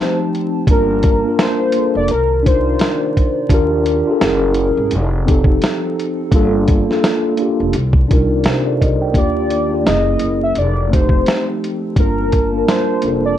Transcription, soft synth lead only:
0, 0, Header, 1, 2, 480
1, 0, Start_track
1, 0, Tempo, 705882
1, 462, Time_signature, 4, 2, 24, 8
1, 9101, End_track
2, 0, Start_track
2, 0, Title_t, "Soft synth lead"
2, 0, Program_c, 0, 80
2, 0, Note_on_c, 0, 72, 83
2, 109, Note_off_c, 0, 72, 0
2, 479, Note_on_c, 0, 70, 96
2, 923, Note_off_c, 0, 70, 0
2, 956, Note_on_c, 0, 72, 100
2, 1307, Note_off_c, 0, 72, 0
2, 1337, Note_on_c, 0, 74, 92
2, 1420, Note_off_c, 0, 74, 0
2, 1436, Note_on_c, 0, 70, 94
2, 1646, Note_off_c, 0, 70, 0
2, 1679, Note_on_c, 0, 72, 75
2, 2363, Note_off_c, 0, 72, 0
2, 6236, Note_on_c, 0, 74, 89
2, 6681, Note_off_c, 0, 74, 0
2, 6712, Note_on_c, 0, 75, 85
2, 7065, Note_off_c, 0, 75, 0
2, 7095, Note_on_c, 0, 76, 83
2, 7197, Note_on_c, 0, 74, 70
2, 7207, Note_off_c, 0, 76, 0
2, 7406, Note_off_c, 0, 74, 0
2, 7438, Note_on_c, 0, 72, 83
2, 7788, Note_off_c, 0, 72, 0
2, 8153, Note_on_c, 0, 70, 98
2, 8600, Note_off_c, 0, 70, 0
2, 8632, Note_on_c, 0, 72, 90
2, 8985, Note_off_c, 0, 72, 0
2, 9013, Note_on_c, 0, 74, 83
2, 9098, Note_off_c, 0, 74, 0
2, 9101, End_track
0, 0, End_of_file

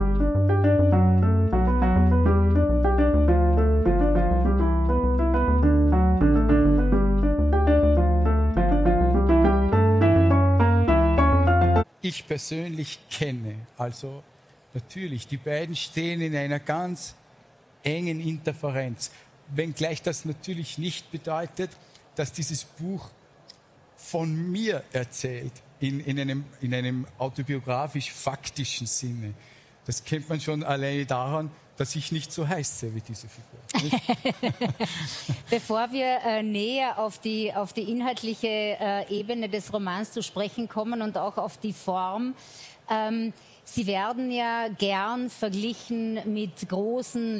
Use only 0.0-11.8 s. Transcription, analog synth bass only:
0, 0, Header, 1, 2, 480
1, 0, Start_track
1, 0, Key_signature, 1, "major"
1, 0, Tempo, 292826
1, 1770, Time_signature, 4, 2, 24, 8
1, 19410, End_track
2, 0, Start_track
2, 0, Title_t, "Analog synth bass"
2, 0, Program_c, 0, 38
2, 0, Note_on_c, 0, 31, 91
2, 478, Note_off_c, 0, 31, 0
2, 568, Note_on_c, 0, 43, 75
2, 1239, Note_off_c, 0, 43, 0
2, 1292, Note_on_c, 0, 42, 87
2, 2404, Note_off_c, 0, 42, 0
2, 2501, Note_on_c, 0, 35, 76
2, 3168, Note_off_c, 0, 35, 0
2, 3209, Note_on_c, 0, 40, 102
2, 4324, Note_off_c, 0, 40, 0
2, 4408, Note_on_c, 0, 35, 80
2, 5083, Note_off_c, 0, 35, 0
2, 5139, Note_on_c, 0, 38, 95
2, 6251, Note_off_c, 0, 38, 0
2, 6336, Note_on_c, 0, 31, 80
2, 7009, Note_off_c, 0, 31, 0
2, 7059, Note_on_c, 0, 36, 87
2, 8172, Note_off_c, 0, 36, 0
2, 8250, Note_on_c, 0, 36, 71
2, 8926, Note_off_c, 0, 36, 0
2, 8977, Note_on_c, 0, 38, 87
2, 10091, Note_off_c, 0, 38, 0
2, 10175, Note_on_c, 0, 33, 86
2, 10849, Note_off_c, 0, 33, 0
2, 10893, Note_on_c, 0, 31, 100
2, 12010, Note_off_c, 0, 31, 0
2, 12103, Note_on_c, 0, 38, 79
2, 12773, Note_off_c, 0, 38, 0
2, 12831, Note_on_c, 0, 38, 89
2, 13937, Note_off_c, 0, 38, 0
2, 14028, Note_on_c, 0, 31, 79
2, 14694, Note_off_c, 0, 31, 0
2, 14759, Note_on_c, 0, 36, 89
2, 15857, Note_off_c, 0, 36, 0
2, 15942, Note_on_c, 0, 43, 84
2, 16608, Note_off_c, 0, 43, 0
2, 16651, Note_on_c, 0, 42, 94
2, 17758, Note_off_c, 0, 42, 0
2, 17841, Note_on_c, 0, 37, 75
2, 18290, Note_off_c, 0, 37, 0
2, 18316, Note_on_c, 0, 39, 72
2, 18543, Note_off_c, 0, 39, 0
2, 18559, Note_on_c, 0, 41, 96
2, 19410, Note_off_c, 0, 41, 0
2, 19410, End_track
0, 0, End_of_file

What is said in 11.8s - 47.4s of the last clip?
ich persönlich kenne. Also natürlich, die beiden stehen in einer ganz engen Interferenz. Wenngleich das natürlich nicht bedeutet, dass dieses Buch von mir erzählt, in, in einem, in einem autobiografisch-faktischen Sinne. Das kennt man schon alleine daran, dass ich nicht so heiße wie diese Figur. Bevor wir äh, näher auf die, auf die inhaltliche äh, Ebene des Romans zu sprechen kommen und auch auf die Form, ähm, Sie werden ja gern verglichen mit großen